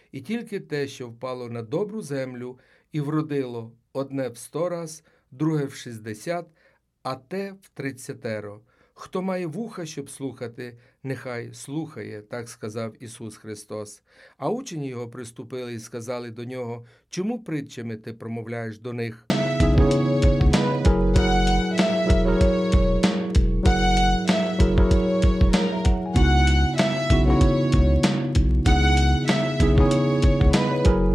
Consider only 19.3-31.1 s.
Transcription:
19.30 19.60 C#3 medium
19.30 19.61 B3 medium
19.30 19.61 D#4 medium
19.30 19.62 E4 medium
19.30 19.63 G#4 medium
19.30 19.75 E5 medium
19.60 19.85 B1 loud
19.60 19.74 C#3 medium
19.60 19.74 B3 medium
19.60 19.74 D#4 medium
19.60 19.74 E4 medium
19.60 19.75 G#4 loud
19.60 kick medium
19.60 closed hi-hat medium
19.78 20.69 C#3 medium
19.78 20.70 B3 medium
19.78 20.70 D#4 medium
19.78 20.70 E4 medium
19.78 20.71 G#4 loud
19.78 20.50 C#5 medium
19.78 kick loud
19.91 closed hi-hat medium
20.22 kick medium
20.22 closed hi-hat medium
20.40 20.51 C#2 medium
20.40 20.52 F#5 medium
20.40 kick medium
20.53 20.82 B4 medium
20.53 20.82 D#5 medium
20.53 snare loud
20.53 closed hi-hat loud
20.70 21.01 C#5 medium
20.84 21.59 F#1 loud
20.84 21.11 F#3 medium
20.84 21.11 E4 medium
20.84 21.11 G#4 medium
20.84 21.12 A#4 loud
20.84 21.14 G#5 medium
20.84 kick medium
20.84 closed hi-hat medium
21.15 21.86 F#3 medium
21.15 21.86 E4 medium
21.15 21.86 G#4 medium
21.15 21.87 A#4 medium
21.15 21.75 F#5 loud
21.15 kick loud
21.15 closed hi-hat loud
21.47 closed hi-hat medium
21.76 22.24 E5 medium
21.76 snare loud
21.76 closed hi-hat medium
22.06 22.21 F#3 medium
22.06 22.22 E4 medium
22.06 22.22 G#4 medium
22.06 22.23 A#4 loud
22.06 kick medium
22.10 22.35 E1 medium
22.10 closed hi-hat medium
22.26 23.18 F#3 medium
22.26 23.19 E4 medium
22.26 23.19 G#4 medium
22.26 23.20 A#4 loud
22.26 23.18 C#5 medium
22.41 kick medium
22.41 closed hi-hat medium
22.72 22.98 E1 medium
22.72 kick medium
22.72 closed hi-hat medium
23.03 snare loud
23.03 closed hi-hat loud
23.35 23.60 E1 loud
23.35 kick medium
23.35 closed hi-hat medium
23.63 24.15 F#1 loud
23.63 24.35 F#3 medium
23.63 24.35 E4 medium
23.63 24.35 G#4 medium
23.63 24.36 A#4 medium
23.63 24.25 F#5 loud
23.63 kick loud
23.63 closed hi-hat medium
23.97 closed hi-hat medium
24.28 24.75 E5 medium
24.28 snare loud
24.28 closed hi-hat medium
24.58 24.85 F#1 medium
24.58 24.73 F#3 medium
24.58 24.73 E4 medium
24.58 24.73 G#4 medium
24.58 24.74 A#4 loud
24.58 kick medium
24.58 closed hi-hat medium
24.77 25.69 F#3 medium
24.77 25.70 E4 medium
24.77 25.70 G#4 medium
24.77 25.70 A#4 medium
24.77 25.49 C#5 medium
24.77 kick loud
24.91 kick medium
24.91 closed hi-hat medium
25.22 kick medium
25.22 closed hi-hat medium
25.41 25.51 E1 medium
25.41 kick medium
25.53 25.81 A#4 medium
25.53 25.71 C#5 medium
25.53 snare loud
25.53 closed hi-hat loud
25.72 25.84 E5 medium
25.84 26.02 F#5 medium
25.84 kick medium
25.84 closed hi-hat medium
26.06 26.34 G#5 medium
26.14 26.65 C#2 loud
26.14 26.85 C#3 medium
26.14 26.85 B3 medium
26.14 26.86 D#4 medium
26.14 26.86 E4 medium
26.14 26.86 F#4 medium
26.14 26.75 F#5 loud
26.14 kick loud
26.14 closed hi-hat medium
26.47 closed hi-hat medium
26.78 27.25 E5 medium
26.78 snare loud
26.78 closed hi-hat medium
27.10 27.35 B1 medium
27.10 27.24 C#3 medium
27.10 27.24 B3 medium
27.10 27.24 D#4 medium
27.10 27.25 E4 medium
27.10 27.25 F#4 medium
27.10 kick medium
27.10 closed hi-hat medium
27.27 28.19 C#3 medium
27.27 28.19 B3 medium
27.27 28.20 D#4 medium
27.27 28.20 E4 medium
27.27 28.20 F#4 medium
27.27 28.18 C#5 medium
27.41 kick medium
27.41 closed hi-hat medium
27.72 27.98 C#2 medium
27.72 kick medium
27.72 closed hi-hat medium
28.03 snare loud
28.03 closed hi-hat loud
28.35 28.60 B1 medium
28.35 kick medium
28.35 closed hi-hat medium
28.65 29.15 C#2 loud
28.65 29.36 C#3 medium
28.65 29.36 B3 medium
28.65 29.36 D#4 medium
28.65 29.37 E4 medium
28.65 29.37 G#4 medium
28.65 29.24 F#5 loud
28.65 kick loud
28.65 closed hi-hat loud
28.97 closed hi-hat medium
29.28 29.75 E5 medium
29.28 snare loud
29.28 closed hi-hat medium
29.60 29.85 B1 loud
29.60 29.74 C#3 medium
29.60 29.74 B3 medium
29.60 29.74 D#4 medium
29.60 29.74 E4 medium
29.60 29.75 G#4 loud
29.60 kick medium
29.60 closed hi-hat medium
29.78 30.69 C#3 medium
29.78 30.70 B3 medium
29.78 30.70 D#4 medium
29.78 30.70 E4 medium
29.78 30.71 G#4 loud
29.78 30.49 C#5 medium
29.78 kick loud
29.91 closed hi-hat medium
30.22 kick medium
30.22 closed hi-hat medium
30.40 30.51 C#2 medium
30.40 30.52 F#5 medium
30.40 kick medium
30.53 30.82 B4 medium
30.53 30.71 D#5 medium
30.53 snare loud
30.53 closed hi-hat loud
30.71 31.01 C#5 medium
30.84 31.15 F#1 loud
30.84 31.11 F#3 medium
30.84 31.11 E4 medium
30.84 31.11 G#4 medium
30.84 31.12 A#4 loud
30.84 31.14 G#5 medium
30.84 kick medium
30.84 closed hi-hat medium

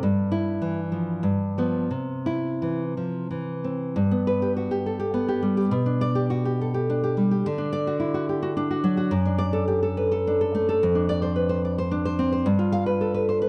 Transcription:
0.03 1.20 G2 medium
0.32 0.79 E4 medium
0.62 1.24 E3 medium
0.92 1.24 F3 soft
1.23 1.88 G2 medium
1.58 1.88 F3 soft
1.58 1.88 B3 medium
1.91 3.94 C3 soft
2.26 2.83 E4 medium
2.62 2.97 E3 soft
2.97 3.30 F3 soft
3.31 3.97 E3 soft
3.64 3.97 C4 soft
3.96 5.68 G2 medium
4.11 5.00 B3 soft
4.27 4.51 B4 medium
4.42 4.70 G4 medium
4.57 4.86 F#4 soft
4.71 4.98 G4 soft
4.86 5.73 A4 soft
5.00 5.27 G4 medium
5.14 5.72 B3 medium
5.29 5.56 G4 medium
5.42 5.72 G3 medium
5.57 5.72 G4 medium
5.71 7.42 B2 medium
5.86 6.75 D4 soft
6.01 6.25 D5 medium
6.15 6.44 G4 medium
6.30 6.61 F#4 soft
6.45 6.73 G4 soft
6.61 7.48 A4 soft
6.74 7.02 G4 medium
6.90 7.47 D4 medium
7.04 7.30 G4 medium
7.17 7.46 G3 medium
7.31 7.46 G4 medium
7.46 9.10 D3 medium
7.58 8.42 D4 soft
7.73 7.97 D5 medium
7.87 8.13 F#4 medium
8.00 8.85 E4 soft
8.14 8.29 F#4 medium
8.29 8.70 G4 soft
8.43 8.56 F#4 medium
8.57 9.13 D4 medium
8.71 8.96 F#4 medium
8.84 9.13 F#3 medium
8.97 9.13 F#4 medium
9.11 10.78 F#2 medium
9.25 10.12 D4 medium
9.38 9.63 D5 medium
9.53 9.67 A4 medium
9.68 9.82 G4 medium
9.83 10.10 A4 medium
9.97 10.82 B4 soft
10.12 10.40 A4 medium
10.27 10.83 D4 medium
10.41 10.68 A4 medium
10.55 10.83 A3 medium
10.69 10.83 A4 medium
10.83 12.43 F2 medium
10.95 11.78 D4 medium
11.09 11.21 D5 medium
11.22 11.48 C5 medium
11.36 12.19 B4 soft
11.49 11.64 C5 medium
11.65 11.78 D5 soft
11.78 12.04 C5 medium
11.91 12.46 D4 medium
12.05 12.31 C5 medium
12.19 12.47 C4 medium
12.32 12.47 C5 medium
12.46 13.49 G2 medium
12.59 13.42 F4 medium
12.72 12.86 F5 medium
12.86 13.13 B4 medium
13.01 13.49 A4 soft
13.14 13.28 B4 medium
13.29 13.41 C5 soft
13.42 13.49 B4 medium

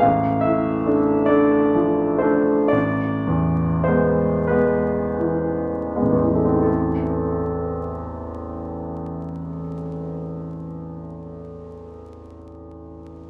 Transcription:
0.00 2.70 A1 soft
0.00 0.43 F5 medium
0.41 1.13 A2 soft
0.41 1.28 E5 soft
0.86 1.26 A3 soft
0.86 1.26 D4 soft
1.26 1.70 A3 soft
1.26 1.71 D4 soft
1.26 2.21 D5 medium
1.74 2.53 F3 soft
2.18 2.69 A3 soft
2.18 2.72 C5 soft
2.23 2.70 D4 soft
2.68 3.84 D5 medium
2.72 6.00 A1 soft
3.27 4.24 E2 soft
3.84 4.47 G#3 soft
3.84 4.49 C5 soft
3.88 4.47 B3 soft
4.47 5.15 G#3 soft
4.47 5.15 B3 soft
4.47 5.96 B4 soft
5.19 6.21 E3 soft
5.96 6.62 G#3 soft
5.96 6.62 B3 soft
6.02 9.28 A1 soft
6.12 9.38 E2 soft
6.23 9.49 E3 soft
6.34 9.60 A3 soft
6.45 9.71 C4 soft
6.56 9.82 E4 soft
6.63 9.89 A4 soft

